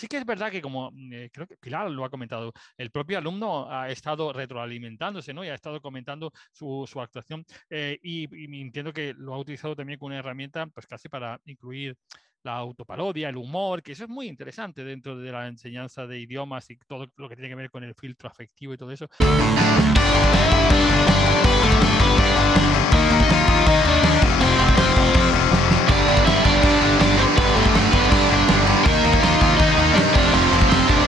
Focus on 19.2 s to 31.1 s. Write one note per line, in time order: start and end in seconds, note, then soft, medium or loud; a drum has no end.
19.20 19.36 D2 medium
19.20 19.38 D3 medium
19.20 19.38 A3 loud
19.20 19.38 A4 loud
19.20 kick loud
19.20 open hi-hat medium
19.40 19.54 A2 medium
19.40 19.57 D3 medium
19.40 19.57 A3 medium
19.58 19.73 A2 loud
19.58 19.75 D3 loud
19.58 19.75 A3 loud
19.58 19.76 D4 loud
19.58 snare medium
19.76 19.91 D2 medium
19.76 19.93 D3 medium
19.76 19.93 A3 medium
19.76 snare loud
19.95 20.08 G1 medium
19.95 20.13 G2 medium
19.95 20.12 D3 loud
19.95 20.14 G3 loud
19.95 20.31 D4 medium
19.95 20.34 D5 medium
19.95 kick loud
19.95 crash loud
19.95 crash medium
20.13 20.26 G1 medium
20.13 20.32 G2 medium
20.13 20.32 D3 medium
20.13 20.32 G3 loud
20.13 crash medium
20.24 kick medium
20.32 20.44 G1 medium
20.32 20.51 G2 loud
20.32 20.51 D3 loud
20.32 20.52 G3 loud
20.32 20.67 E4 medium
20.32 20.70 E5 medium
20.32 snare loud
20.32 crash medium
20.52 20.64 G1 medium
20.52 20.69 G2 medium
20.52 20.69 D3 loud
20.52 20.70 G3 loud
20.52 kick medium
20.52 crash medium
20.70 20.88 G2 loud
20.70 20.82 G2 loud
20.70 20.88 D3 loud
20.70 20.90 G3 loud
20.70 21.04 D4 medium
20.70 21.04 D5 medium
20.70 kick loud
20.70 crash loud
20.88 21.00 G1 medium
20.88 21.06 G2 medium
20.88 21.06 D3 loud
20.88 21.08 G3 loud
20.88 crash medium
21.06 21.31 G1 loud
21.06 21.24 G2 loud
21.06 21.25 D3 loud
21.06 21.26 G3 loud
21.06 21.42 D4 medium
21.06 21.44 D5 medium
21.06 snare loud
21.06 crash loud
21.26 21.43 G2 medium
21.26 21.43 D3 medium
21.26 21.44 G3 medium
21.26 crash medium
21.44 21.56 G1 loud
21.44 21.61 G2 loud
21.44 21.61 D3 loud
21.44 21.62 G3 loud
21.44 21.61 B3 medium
21.44 21.62 B4 loud
21.44 kick loud
21.44 crash loud
21.62 21.74 G1 medium
21.62 21.79 G2 medium
21.62 21.80 D3 loud
21.62 21.81 G3 loud
21.62 21.80 A3 medium
21.62 21.80 A4 medium
21.62 crash medium
21.72 kick medium
21.81 21.93 G1 medium
21.81 21.98 G2 medium
21.81 21.99 D3 loud
21.81 21.99 G3 loud
21.81 21.98 A3 medium
21.81 22.00 A4 medium
21.81 snare loud
21.81 crash medium
21.99 22.12 G1 loud
21.99 22.16 G2 medium
21.99 22.17 D3 loud
21.99 22.17 G3 loud
21.99 22.16 B3 medium
21.99 22.18 B4 loud
21.99 kick loud
21.99 crash medium
22.18 22.34 G2 loud
22.18 22.30 G2 loud
22.18 22.35 D3 loud
22.18 22.36 G3 loud
22.18 22.70 D4 medium
22.18 22.70 D5 loud
22.18 kick loud
22.18 crash medium
22.35 22.48 G1 medium
22.35 22.53 G2 medium
22.35 22.54 D3 medium
22.35 22.54 G3 loud
22.35 crash medium
22.55 22.80 G1 loud
22.55 22.71 G2 loud
22.55 22.72 D3 loud
22.55 22.72 G3 loud
22.55 snare loud
22.55 crash medium
22.72 22.90 G2 medium
22.72 22.91 D3 medium
22.72 22.91 G3 loud
22.72 crash medium
22.91 23.04 D#2 loud
22.91 23.09 D#3 loud
22.91 23.10 A#3 loud
22.91 23.21 A#3 medium
22.91 23.10 D#4 loud
22.91 23.24 A#4 medium
22.91 kick loud
22.91 crash medium
23.10 23.23 D#2 medium
23.10 23.27 D#3 loud
23.10 23.27 A#3 medium
23.10 23.28 D#4 loud
23.10 crash medium
23.20 23.29 D#5 medium
23.20 kick medium
23.28 23.41 D#2 loud
23.28 23.45 D#3 loud
23.28 23.46 A#3 loud
23.28 23.46 D#4 loud
23.28 snare loud
23.28 crash medium
23.32 23.65 F4 medium
23.32 23.68 F5 loud
23.47 23.60 D#2 medium
23.47 23.65 D#3 loud
23.47 23.65 A#3 medium
23.47 23.66 D#4 loud
23.47 kick medium
23.47 crash medium
23.66 23.83 D#3 loud
23.66 23.79 D#3 loud
23.66 23.83 A#3 loud
23.66 23.84 D#4 loud
23.66 23.84 D#4 medium
23.66 23.84 D#5 loud
23.66 kick loud
23.66 crash medium
23.84 23.97 D#2 medium
23.84 24.01 D#3 loud
23.84 24.02 A#3 loud
23.84 24.21 D4 medium
23.84 24.03 D#4 loud
23.84 crash medium
23.89 24.21 D5 medium
24.03 24.15 D#2 loud
24.03 24.20 D#3 loud
24.03 24.21 A#3 loud
24.03 24.21 D#4 loud
24.03 snare loud
24.03 crash loud
24.21 24.34 F1 medium
24.21 24.39 F2 loud
24.21 24.40 C3 loud
24.21 24.40 F3 loud
24.21 kick loud
24.21 crash medium
24.40 24.52 F1 loud
24.40 24.57 F2 medium
24.40 24.58 C3 loud
24.40 24.58 F3 loud
24.40 24.75 C4 medium
24.40 24.76 C5 loud
24.40 crash loud
24.58 24.71 F1 medium
24.58 24.77 F2 medium
24.58 24.77 C3 medium
24.58 24.77 F3 loud
24.58 crash medium
24.69 kick medium
24.77 24.89 F1 loud
24.77 24.95 F2 medium
24.77 24.95 C3 loud
24.77 24.96 F3 loud
24.77 25.29 C4 medium
24.77 25.29 C5 medium
24.77 snare loud
24.77 crash medium
24.96 25.08 F1 medium
24.96 25.14 F2 loud
24.96 25.15 C3 loud
24.96 25.15 F3 loud
24.96 kick medium
24.96 crash medium
25.14 25.33 F2 loud
25.14 25.27 F2 medium
25.14 25.33 C3 loud
25.14 25.33 F3 loud
25.14 kick loud
25.14 crash loud
25.32 25.45 F1 medium
25.32 25.50 F2 medium
25.32 25.50 C3 medium
25.32 25.51 F3 loud
25.32 crash medium
25.51 25.76 F1 loud
25.51 25.69 F2 loud
25.51 25.69 C3 loud
25.51 25.70 F3 loud
25.51 snare medium
25.70 25.87 F2 medium
25.70 25.88 C3 medium
25.70 25.88 F3 medium
25.70 snare medium
25.88 26.01 G1 loud
25.88 26.06 G2 medium
25.88 26.06 D3 loud
25.88 26.07 G3 loud
25.88 26.23 D4 medium
25.88 26.25 D5 loud
25.88 kick loud
25.88 splash medium
25.88 crash medium
26.07 26.20 G1 medium
26.07 26.25 G2 medium
26.07 26.25 D3 medium
26.07 26.26 G3 loud
26.07 crash medium
26.17 kick medium
26.24 26.38 G1 loud
26.24 26.44 G2 loud
26.24 26.43 D3 loud
26.24 26.44 G3 loud
26.24 26.42 E4 medium
26.24 26.43 E5 medium
26.24 snare loud
26.24 crash medium
26.44 26.57 G1 medium
26.44 26.61 G2 loud
26.44 26.61 D3 loud
26.44 26.63 G3 loud
26.44 26.96 D4 medium
26.44 26.96 D5 medium
26.44 kick medium
26.44 crash medium
26.62 26.80 G2 loud
26.62 26.75 G2 loud
26.62 26.80 D3 loud
26.62 26.82 G3 loud
26.62 kick loud
26.62 crash medium
26.81 26.94 G1 medium
26.81 26.98 G2 loud
26.81 26.98 D3 medium
26.81 27.00 G3 loud
26.81 crash medium
26.99 27.24 G1 loud
26.99 27.17 G2 loud
26.99 27.17 D3 loud
26.99 27.18 G3 loud
26.99 27.17 D4 medium
26.99 27.18 D5 medium
26.99 snare loud
26.99 crash medium
27.18 27.36 G2 medium
27.18 27.37 D3 loud
27.18 27.38 G3 loud
27.18 27.23 C4 medium
27.18 27.23 C5 medium
27.18 crash medium
27.37 27.50 G1 medium
27.37 27.55 G2 loud
27.37 27.56 D3 loud
27.37 27.57 G3 loud
27.37 27.54 B3 medium
27.37 27.55 B4 medium
27.37 kick loud
27.37 crash medium
27.54 27.68 G1 medium
27.54 27.74 G2 medium
27.54 27.74 D3 loud
27.54 27.75 G3 loud
27.54 27.89 A3 medium
27.54 27.90 A4 medium
27.54 crash medium
27.66 kick loud
27.74 27.86 G1 loud
27.74 27.93 G2 loud
27.74 27.93 D3 loud
27.74 27.94 G3 loud
27.74 snare loud
27.74 crash medium
27.91 28.05 G1 loud
27.91 28.11 G2 medium
27.91 28.11 D3 medium
27.91 28.08 B3 medium
27.91 28.10 B4 medium
27.91 kick medium
27.91 crash medium
27.95 28.12 G3 loud
28.10 28.24 G2 loud
28.10 28.29 G2 loud
28.10 28.30 D3 loud
28.10 28.31 G3 loud
28.10 28.62 D4 medium
28.10 28.62 D5 loud
28.10 kick loud
28.10 crash loud
28.30 28.42 G1 medium
28.30 28.48 G2 medium
28.30 28.48 D3 loud
28.30 28.49 G3 loud
28.30 crash medium
28.48 28.73 G1 loud
28.48 28.66 G2 loud
28.48 28.67 D3 loud
28.48 28.68 G3 loud
28.48 snare loud
28.48 crash medium
28.67 28.84 G2 medium
28.67 28.84 D3 loud
28.67 28.85 G3 loud
28.67 crash medium
28.84 28.98 D#2 loud
28.84 29.02 D#3 loud
28.84 29.19 A#3 medium
28.84 29.03 A#3 loud
28.84 29.04 D#4 loud
28.84 29.23 A#4 loud
28.84 kick loud
28.84 crash medium
29.04 29.16 D#2 medium
29.04 29.21 D#3 loud
29.04 29.22 A#3 loud
29.04 29.22 D#4 loud
29.04 crash medium
29.13 kick medium
29.20 29.35 D#2 loud
29.20 29.39 D#3 medium
29.20 29.40 A#3 loud
29.20 29.40 D#4 loud
29.20 29.56 F4 medium
29.20 29.55 F5 loud
29.20 snare loud
29.20 crash medium
29.41 29.53 D#2 medium
29.41 29.58 D#3 medium
29.41 29.58 A#3 loud
29.41 29.59 D#4 loud
29.41 kick loud
29.41 crash medium
29.57 29.71 D#3 loud
29.57 29.77 D#3 loud
29.57 29.78 A#3 loud
29.57 29.93 D#4 medium
29.57 29.78 D#4 loud
29.57 29.94 D#5 loud
29.57 kick loud
29.57 crash medium
29.78 29.90 D#2 medium
29.78 29.96 D#3 medium
29.78 29.96 A#3 loud
29.78 29.97 D#4 loud
29.78 crash medium
29.94 30.08 G2 loud
29.94 30.14 D#3 loud
29.94 30.14 A#3 loud
29.94 29.99 D4 medium
29.94 29.99 D5 loud
29.94 crash medium
29.98 30.14 D#4 loud
29.98 snare loud
30.14 30.27 F1 medium
30.14 30.32 F2 loud
30.14 30.33 C3 loud
30.14 30.33 F3 loud
30.14 30.31 D4 medium
30.14 30.33 D5 medium
30.14 kick loud
30.14 crash loud
30.33 30.45 F1 loud
30.33 30.51 F2 loud
30.33 30.51 C3 loud
30.33 30.52 F3 loud
30.33 30.68 C4 medium
30.33 30.68 C5 loud
30.33 crash medium
30.51 30.63 F1 medium
30.51 30.70 F2 loud
30.51 30.70 C3 loud
30.51 30.71 F3 loud
30.51 crash medium
30.62 kick medium
30.69 30.82 F1 medium
30.69 30.87 F2 loud
30.69 30.88 C3 loud
30.69 30.89 F3 loud
30.69 30.86 C4 medium
30.69 30.87 C5 medium
30.69 snare loud
30.69 crash loud
30.87 31.01 F1 medium
30.87 31.06 F2 medium
30.87 31.07 C3 medium
30.87 31.07 F3 loud
30.87 31.07 D4 medium
30.87 31.07 D5 loud
30.87 kick medium
30.87 crash medium